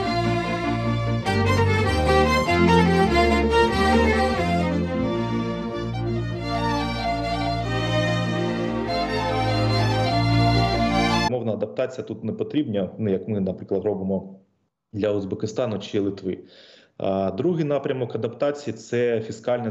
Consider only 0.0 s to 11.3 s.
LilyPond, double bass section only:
\new Staff \with { instrumentName = "Double bass section" } { \clef bass \time 6/8 \key bes \major \tempo 4. = 97 bes,,4. bes,,4. | g,,4. ees,4. | f,4. d,4. | ees,4. f,4. |
bes,,4. bes,,4. | bes,,2.~ | bes,,2. | a,,2. |
bes,,2. | }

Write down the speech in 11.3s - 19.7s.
мовна адаптація тут не потрібна, ну як ми, наприклад, робимо для Узбекистану чи Литви. Другий напрямок адаптації це фіскальне